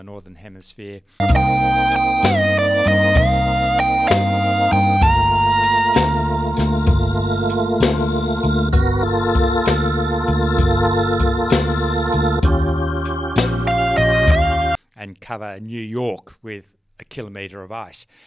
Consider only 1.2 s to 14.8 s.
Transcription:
1.28 2.19 C2 medium
1.28 4.97 A#3 medium
1.28 4.96 C4 medium
1.28 4.97 D#4 medium
1.28 kick medium
1.28 closed hi-hat medium
1.36 1.95 G5 medium
1.91 closed hi-hat medium
1.96 2.26 G5 medium
2.22 2.81 G2 medium
2.22 snare medium
2.22 closed hi-hat medium
2.26 2.57 D#5 medium
2.59 2.88 D5 medium
2.84 3.17 G2 medium
2.84 closed hi-hat medium
2.88 3.18 D#5 medium
3.14 4.05 C2 medium
3.14 3.80 F5 medium
3.14 kick loud
3.14 closed hi-hat medium
3.78 4.08 G5 medium
3.78 closed hi-hat soft
4.08 4.67 G2 medium
4.08 4.72 F5 medium
4.08 snare loud
4.08 closed hi-hat medium
4.71 5.00 G2 medium
4.71 5.03 G5 medium
4.71 closed hi-hat medium
5.01 5.90 G1 medium
5.01 8.69 A3 medium
5.01 8.69 A#3 medium
5.01 8.68 F4 medium
5.01 6.83 A#5 medium
5.01 kick medium
5.01 closed hi-hat medium
5.63 closed hi-hat medium
5.94 6.53 D2 medium
5.94 snare medium
5.94 closed hi-hat medium
6.56 6.89 D2 medium
6.56 snare soft
6.56 closed hi-hat medium
6.86 7.76 G1 medium
6.86 kick loud
6.86 closed hi-hat medium
7.49 closed hi-hat medium
7.80 8.38 D2 medium
7.80 snare loud
7.80 closed hi-hat medium
8.43 8.71 D2 medium
8.43 closed hi-hat medium
8.73 9.62 G1 medium
8.73 9.03 B3 medium
8.73 9.03 F#4 medium
8.73 9.03 A#4 medium
8.73 kick medium
8.73 closed hi-hat medium
9.02 12.39 A#3 medium
9.02 12.39 F4 medium
9.02 12.39 A4 medium
9.35 kick medium
9.35 closed hi-hat medium
9.65 10.24 D2 medium
9.65 snare medium
9.65 closed hi-hat medium
10.27 10.60 D2 medium
10.27 closed hi-hat soft
10.58 11.47 G1 medium
10.58 kick medium
10.58 closed hi-hat medium
11.20 kick medium
11.20 closed hi-hat medium
11.50 12.09 D2 medium
11.50 snare loud
11.50 closed hi-hat medium
12.12 12.41 D2 medium
12.12 closed hi-hat medium
12.42 13.31 D#2 medium
12.42 14.75 C#4 medium
12.42 14.75 F4 medium
12.42 14.75 G4 medium
12.42 kick loud
12.42 closed hi-hat medium
13.05 closed hi-hat medium
13.36 13.93 A#1 medium
13.36 snare medium
13.36 closed hi-hat medium
13.67 13.97 F5 medium
13.96 14.28 A#1 medium
13.96 14.29 D#5 medium
13.96 closed hi-hat medium
14.27 14.75 D#2 medium
14.27 kick loud
14.27 closed hi-hat medium
14.32 14.75 F5 medium

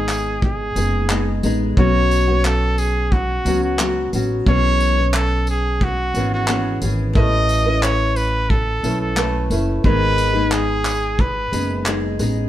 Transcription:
0.00 0.72 G#1 loud
0.00 0.74 G#3 soft
0.00 0.76 B3 soft
0.00 0.76 D#4 soft
0.00 0.43 G#4 medium
0.00 0.76 G#4 medium
0.09 clap medium
0.09 tambourine medium
0.42 1.40 G#4 medium
0.42 kick loud
0.75 1.39 F#1 medium
0.75 1.08 G#3 medium
0.75 1.09 B3 medium
0.75 1.10 D#4 medium
0.75 1.11 G#4 medium
0.75 tambourine medium
1.09 1.42 G#3 medium
1.09 1.43 B3 medium
1.09 1.44 D#4 medium
1.09 1.44 G#4 medium
1.09 clap loud
1.43 1.74 A1 medium
1.43 1.77 G#3 medium
1.43 1.77 B3 medium
1.43 1.78 D#4 medium
1.43 1.78 G#4 medium
1.43 tambourine medium
1.77 3.41 B1 loud
1.77 2.28 B2 medium
1.77 2.28 F#3 medium
1.77 2.28 B3 medium
1.77 2.28 C#4 medium
1.77 2.27 F#4 medium
1.77 2.47 C#5 loud
1.77 kick loud
2.11 tambourine medium
2.28 3.46 B3 soft
2.28 3.47 C#4 medium
2.28 3.45 F#4 medium
2.45 2.80 A4 loud
2.45 clap loud
2.78 3.14 G#4 medium
2.78 tambourine medium
3.12 3.62 F#4 medium
3.12 kick loud
3.45 4.08 C#2 medium
3.45 3.78 F#3 medium
3.45 3.78 B3 medium
3.45 3.79 C#4 medium
3.45 3.80 F#4 medium
3.45 tambourine medium
3.63 4.10 F#4 medium
3.79 4.12 F#3 medium
3.79 4.13 B3 medium
3.79 4.13 C#4 medium
3.79 4.14 F#4 medium
3.79 clap loud
4.13 4.44 A1 medium
4.13 4.46 F#3 medium
4.13 4.47 B3 medium
4.13 4.47 C#4 medium
4.13 4.48 F#4 medium
4.13 tambourine medium
4.46 6.11 B1 loud
4.46 4.97 B2 medium
4.46 4.97 E3 medium
4.46 4.98 B3 medium
4.46 4.98 C#4 medium
4.46 4.98 G#4 medium
4.46 5.11 C#5 loud
4.46 kick loud
4.80 tambourine medium
4.99 6.16 B3 soft
4.99 6.16 C#4 soft
5.14 5.46 A4 medium
5.14 clap loud
5.47 5.85 G#4 medium
5.47 tambourine medium
5.81 6.33 F#4 medium
5.81 kick loud
6.14 6.78 G#1 medium
6.14 6.47 E3 medium
6.14 6.47 B3 medium
6.14 6.48 C#4 medium
6.14 6.49 G#4 medium
6.14 tambourine medium
6.34 6.80 F#4 medium
6.48 6.81 E3 medium
6.48 6.81 B3 medium
6.48 6.82 C#4 medium
6.48 6.83 G#4 medium
6.48 clap loud
6.82 7.13 G#1 medium
6.82 7.15 E3 medium
6.82 7.15 B3 medium
6.82 7.14 C#4 medium
6.82 7.16 G#4 medium
6.82 tambourine medium
7.15 8.80 A1 loud
7.15 7.66 A3 medium
7.15 7.66 C#4 medium
7.15 7.66 E4 medium
7.15 7.64 B4 medium
7.15 7.84 D#5 loud
7.15 kick loud
7.49 tambourine medium
7.66 8.83 C#4 soft
7.66 8.83 E4 medium
7.66 8.85 B4 medium
7.83 8.18 C#5 medium
7.83 clap loud
8.16 8.51 B4 medium
8.16 tambourine medium
8.50 9.00 A4 medium
8.50 kick loud
8.83 9.47 B1 medium
8.83 9.15 A3 medium
8.83 9.15 C#4 medium
8.83 9.16 E4 medium
8.83 9.17 B4 medium
8.83 tambourine medium
9.01 9.48 A4 medium
9.16 9.49 A3 medium
9.16 9.50 C#4 medium
9.16 9.51 E4 medium
9.16 9.52 B4 medium
9.16 clap loud
9.50 9.81 F#1 medium
9.50 9.84 A3 medium
9.50 9.85 C#4 medium
9.50 9.85 E4 medium
9.50 9.85 B4 medium
9.50 tambourine medium
9.84 11.49 G#1 loud
9.84 10.35 G#2 medium
9.84 10.35 D#3 medium
9.84 10.35 G#3 medium
9.84 10.34 B3 medium
9.84 10.33 D#4 medium
9.84 10.32 G#4 medium
9.84 10.54 B4 loud
9.84 kick loud
10.18 tambourine medium
10.34 11.50 G#3 soft
10.34 11.52 B3 soft
10.34 11.52 D#4 medium
10.34 11.52 G#4 medium
10.52 11.22 G#4 medium
10.52 clap loud
10.85 clap loud
10.85 tambourine medium
11.19 11.87 B4 medium
11.19 kick loud
11.52 12.16 F#1 medium
11.52 11.85 G#3 medium
11.52 11.86 B3 medium
11.52 11.86 D#4 medium
11.52 11.87 G#4 medium
11.52 tambourine medium
11.86 12.18 G#3 medium
11.86 12.19 B3 medium
11.86 12.20 D#4 medium
11.86 12.20 G#4 medium
11.86 clap loud
12.19 12.48 A1 medium
12.19 12.48 G#3 medium
12.19 12.48 B3 medium
12.19 12.48 D#4 medium
12.19 12.48 G#4 medium
12.19 tambourine medium

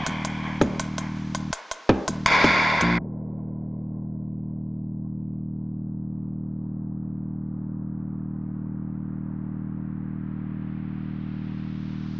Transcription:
0.06 1.49 D#1 loud
0.06 closed hi-hat medium
0.25 closed hi-hat soft
0.61 kick medium
0.61 closed hi-hat soft
0.80 closed hi-hat medium
0.98 closed hi-hat soft
1.35 closed hi-hat soft
1.53 closed hi-hat medium
1.71 closed hi-hat soft
1.89 kick loud
2.08 2.77 D#1 medium
2.08 closed hi-hat soft
2.26 finger snap medium
2.26 closed hi-hat medium
2.44 kick medium
2.44 closed hi-hat soft
2.81 2.97 A#1 medium
2.81 closed hi-hat soft
2.99 12.19 D#1 medium

